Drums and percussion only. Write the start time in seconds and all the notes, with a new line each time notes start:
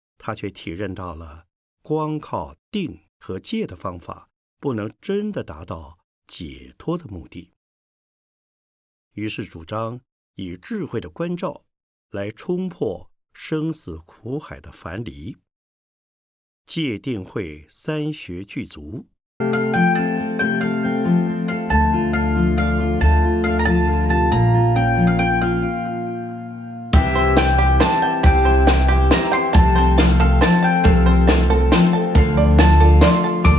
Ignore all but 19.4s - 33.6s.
26.93 kick, closed hi-hat
27.37 snare, closed hi-hat
27.80 snare, closed hi-hat
28.24 kick, closed hi-hat
28.67 snare, closed hi-hat
29.11 snare, closed hi-hat
29.55 kick, closed hi-hat
29.98 snare, closed hi-hat
30.42 snare, closed hi-hat
30.85 kick, closed hi-hat
31.29 snare, closed hi-hat
31.72 snare, closed hi-hat
32.15 kick, closed hi-hat
32.59 snare, closed hi-hat
33.01 snare, closed hi-hat
33.45 kick, closed hi-hat